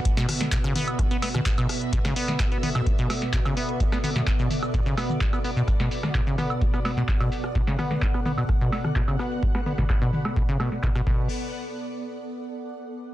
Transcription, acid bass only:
X:1
M:4/4
L:1/16
Q:1/4=128
K:Bm
V:1 name="Acid bass" clef=bass
z B,, z2 B,, C, B,2 E, B, B, B,, z B,, z2 | B,, C, B,2 E, B, B, B,, z B,, z2 B,, C, B,2 | E, B, B, B,, z B,, z2 B,, C, B,2 E, B, B, B,, | z B,, z2 B,, C, B,2 E, B, B, B,, z B,, z2 |
B,, C, B,2 E, B, B, B,, z B,, z2 B,, C, B,2 | E, B, B, B,, z B,, z2 B,, C, B,, z B,, B,, B,,2 | z16 |]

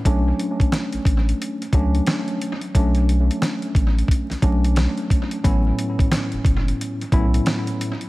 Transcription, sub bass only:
X:1
M:4/4
L:1/16
Q:"Swing 16ths" 1/4=89
K:Bdor
V:1 name="Sub bass" clef=bass
B,,,2 z3 A,,, A,,,2 z2 C,,2 z4 | B,,,4 z2 A,,,2 z B,,, B,,,3 z3 | A,,,2 z3 F,,, F,,,2 z2 B,,,2 z4 |]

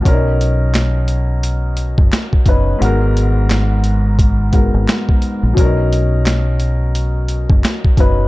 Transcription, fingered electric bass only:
X:1
M:4/4
L:1/16
Q:"Swing 16ths" 1/4=87
K:B
V:1 name="Fingered electric bass" clef=bass
B,,,8- B,,,3 F,,, z2 F,,,2 | G,,,8- G,,,3 G,,, z3 A,,, | B,,,8- B,,,3 F,,, z2 F,,,2 |]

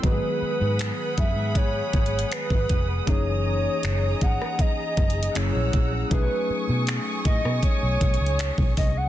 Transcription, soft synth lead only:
X:1
M:4/4
L:1/16
Q:1/4=79
K:F#dor
V:1 name="Soft synth lead"
B6 e2 c4 B3 z | c6 f2 d4 c3 z | B4 z2 d2 c6 d f |]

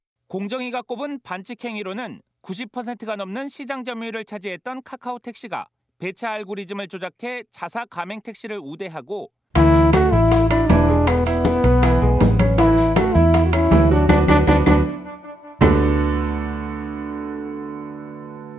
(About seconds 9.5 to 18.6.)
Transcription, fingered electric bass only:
X:1
M:4/4
L:1/8
Q:1/4=158
K:D
V:1 name="Fingered electric bass" clef=bass
D,,3 A,,,3 E,,,2- | E,,,3 B,,,2 B,,, A,,,2- | A,,,3 E,,3 D,,2 | D,, D,, D,, D,, z4 |
D,,8- | D,,8 |]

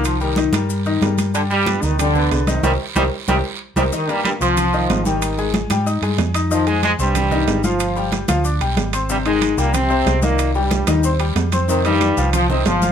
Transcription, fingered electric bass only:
X:1
M:4/4
L:1/8
Q:1/4=186
K:Cm
V:1 name="Fingered electric bass" clef=bass
C,,3 G,,3 G,,2- | G,,3 D,,3 C,,2 | C,, z C,, z C,, z2 C,, | z3 C,,3 A,,,2- |
A,,,3 A,,2 G,, F,,2- | F,,3 C,,3 G,,,2- | G,,,3 D,,2 =B,,, A,,,2- | A,,,3 C,,3 C,,2- |
C,,3 E,,3 F,,2- | F,,3 C,,3 G,,,2 |]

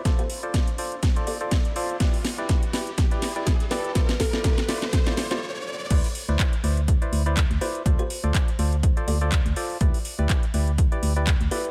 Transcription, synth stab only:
X:1
M:4/4
L:1/16
Q:"Swing 16ths" 1/4=123
K:Flyd
V:1 name="Synth stab"
[FAcd] z2 [FAcd]2 z [FAcd] z2 [FAcd]2 [FAcd] z2 [FAcd]2 | [EGBd] z2 [EGBd]2 z [EGBd] z2 [EGBd]2 [EGBd] z2 [EGBd]2 | [EFcd] z2 [EFcd]2 z [EFcd] z2 [EFcd]2 [EFcd] z4 | [EBcd] z2 [EBcd]2 z [EBcd] z2 [EBcd]2 [EBcd] z2 [EBcd]2 |
[FAcd] z2 [FAcd]2 z [FAcd] z2 [FAcd]2 [FAcd] z2 [FAcd]2 | [EGBd] z2 [EGBd]2 z [EGBd] z2 [EGBd]2 [EGBd] z2 [EGBd]2 |]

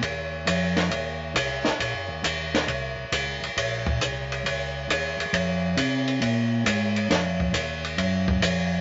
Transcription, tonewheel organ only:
X:1
M:4/4
L:1/8
Q:"Swing" 1/4=136
K:Ebdor
V:1 name="Tonewheel organ" clef=bass
E,,2 F,,2 E,,2 C,, C,, | (3B,,, G,,, E,, E,,2 C,, C,, D,, D,, | B,,,2 C,,2 D,,2 E,, E,, | F,,2 C,2 B,,2 A,,2 |
F,,2 E,,2 G,,2 F,,2 |]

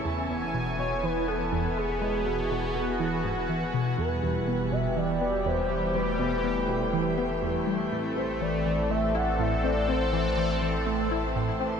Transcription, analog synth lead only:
X:1
M:4/4
L:1/8
Q:1/4=122
K:Emix
V:1 name="Analog synth lead"
z3 c B A2 G- | G6- G z | [K:Em] B3 e d2 c2 | B B6 z |
z c d2 e f e d | c4 z4 |]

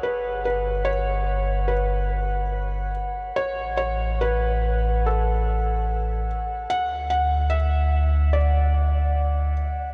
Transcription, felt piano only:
X:1
M:4/4
L:1/8
Q:1/4=72
K:A
V:1 name="Felt piano"
B B c2 B3 z | c c B2 A3 z | f f e2 d3 z |]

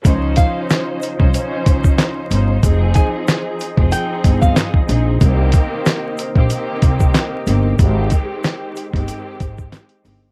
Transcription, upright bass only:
X:1
M:4/4
L:1/16
Q:"Swing 16ths" 1/4=93
K:Dblyd
V:1 name="Upright bass" clef=bass
D,,2 z4 z C,, z2 D,,2 z2 G,,,2 | F,,,2 z4 z F,,, z2 G,,,2 z2 B,,,2 | C,,2 z4 z B,,, z2 C,,2 z2 G,,,2 | A,,,2 z4 z G,,, z2 A,,,2 z2 G,,,2 |]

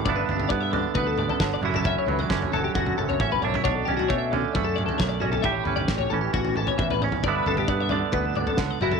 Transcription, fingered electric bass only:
X:1
M:4/4
L:1/8
Q:1/4=134
K:Glyd
V:1 name="Fingered electric bass" clef=bass
G,,, G,,, G,,2 D,,2 G,,, F,,,- | F,,, C,, F,,, F,,, F,,, F,,, A,,, B,,, | B,,, B,,, B,,2 F,,2 B,,,2 | A,,, G,,, A,,, A,,, A,,,2 A,,,2 |
G,,, G,,, G,,2 D,,2 C,, F,,, |]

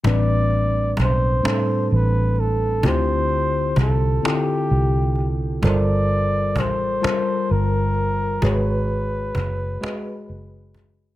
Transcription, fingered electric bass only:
X:1
M:6/8
L:1/8
Q:3/8=43
K:Gdor
V:1 name="Fingered electric bass" clef=bass
A,,,2 =B,,, z A,,,2 | D,,2 C,, z C,,2 | G,,,2 A,,, z G,,,2 | ^G,,,2 ^F,,, z F,,,2 |]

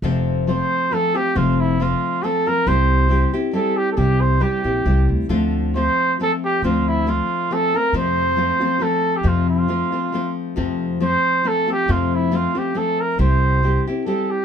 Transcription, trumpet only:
X:1
M:3/4
L:1/16
Q:"Swing" 1/4=137
K:F
V:1 name="Trumpet"
z4 c4 A2 G2 | F2 E2 F4 A2 B2 | c6 z2 A2 G3/2 A/2 | G2 c2 G6 z2 |
z4 c4 A2 G2 | F2 E2 F4 A2 B2 | c8 A3 G | F2 F8 z2 |
z4 c4 A2 G2 | F2 E2 F2 G2 A2 B2 | c6 z2 A2 G2 |]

